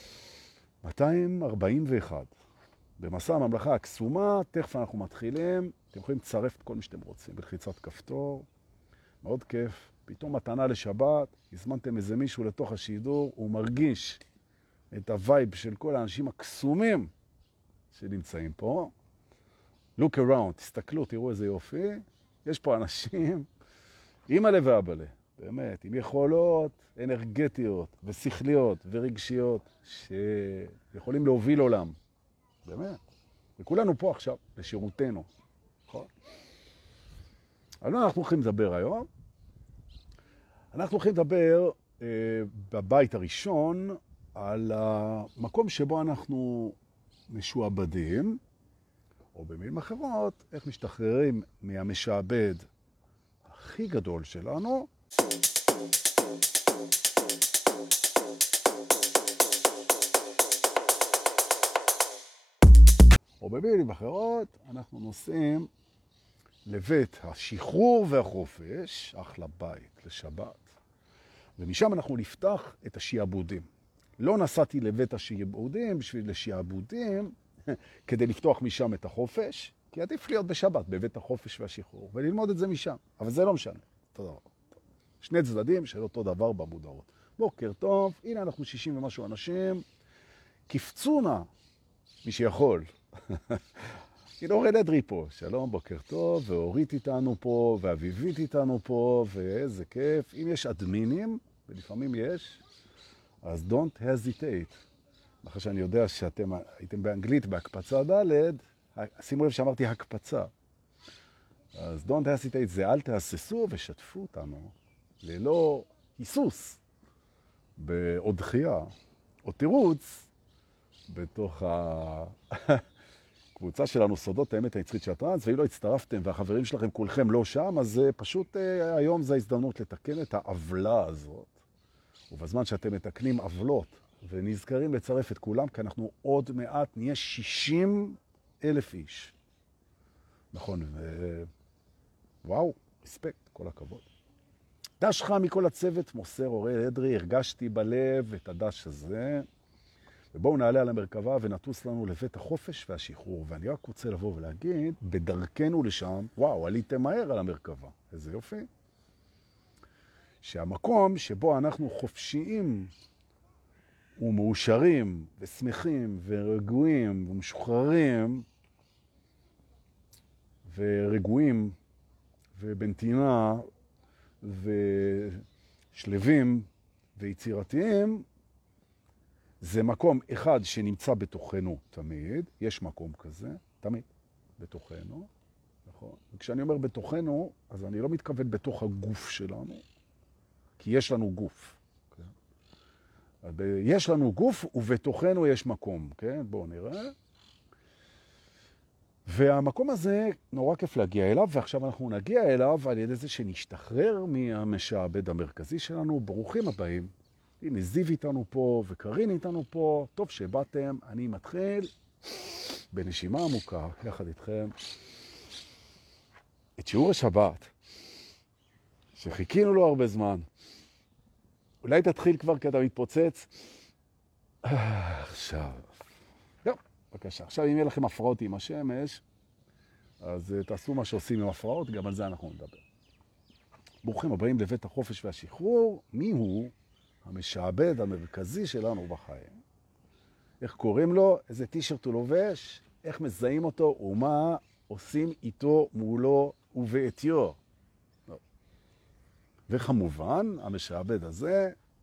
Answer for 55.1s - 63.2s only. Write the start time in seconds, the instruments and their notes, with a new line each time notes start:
55.19 kick, closed hi-hat, shaker
55.31 closed hi-hat
55.43 open hi-hat, shaker
55.56 closed hi-hat, shaker
55.68 kick, closed hi-hat, shaker
55.93 open hi-hat, shaker
56.05 closed hi-hat, shaker
56.18 kick, closed hi-hat, shaker
56.43 open hi-hat, shaker
56.55 closed hi-hat, shaker
56.67 kick, closed hi-hat, shaker
56.92 open hi-hat, shaker
57.05 closed hi-hat, shaker
57.17 kick, closed hi-hat, shaker
57.29 closed hi-hat
57.42 open hi-hat, shaker
57.54 closed hi-hat, shaker
57.67 kick, closed hi-hat, shaker
57.91 open hi-hat, shaker
58.04 closed hi-hat, shaker
58.16 kick, closed hi-hat, shaker
58.41 open hi-hat, shaker
58.53 closed hi-hat, shaker
58.66 kick, closed hi-hat, shaker
58.90 kick, open hi-hat, shaker
59.03 closed hi-hat, shaker
59.15 kick, closed hi-hat, shaker
59.28 closed hi-hat
59.40 kick, open hi-hat, shaker
59.52 closed hi-hat, shaker
59.65 kick, closed hi-hat, shaker
59.90 kick, open hi-hat, shaker
60.02 closed hi-hat, shaker
60.14 kick, closed hi-hat, shaker
60.39 kick, open hi-hat, shaker
60.52 closed hi-hat, shaker
60.64 kick, closed hi-hat, shaker
60.76 kick
60.89 kick, open hi-hat, shaker
61.01 kick, closed hi-hat, shaker
61.14 kick, closed hi-hat, shaker
61.26 kick, closed hi-hat
61.38 kick, open hi-hat, shaker
61.51 kick, closed hi-hat, shaker
61.63 kick, closed hi-hat, shaker
61.76 kick
61.88 kick, open hi-hat, shaker
62.00 kick, closed hi-hat, shaker
62.62 analog synth bass B1, kick, closed hi-hat, shaker
62.75 closed hi-hat
62.87 open hi-hat, shaker
63.00 analog synth bass B1, closed hi-hat, shaker
63.12 kick, clap, closed hi-hat, shaker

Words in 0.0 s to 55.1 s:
241. במסע הממלכה הקסומה, תכף אנחנו מתחילים. אתם יכולים לצרף את כל מי שאתם רוצים בלחיצת כפתור. מאוד כיף. פתאום מתנה לשבת, הזמנתם איזה מישהו לתוך השידור, הוא מרגיש את ה vibe של כל האנשים הקסומים שנמצאים פה. look around, תסתכלו, תראו איזה יופי. יש פה אנשים, אימא לב ואבא באמת, עם יכולות אנרגטיות ושכליות ורגשיות שיכולים להוביל עולם. באמת. וכולנו פה עכשיו, לשירותנו. נכון? על מה אנחנו הולכים לדבר היום? אנחנו הולכים לדבר אה, בבית הראשון על המקום שבו אנחנו משועבדים, או במילים אחרות, איך משתחררים מהמשעבד הכי גדול שלנו,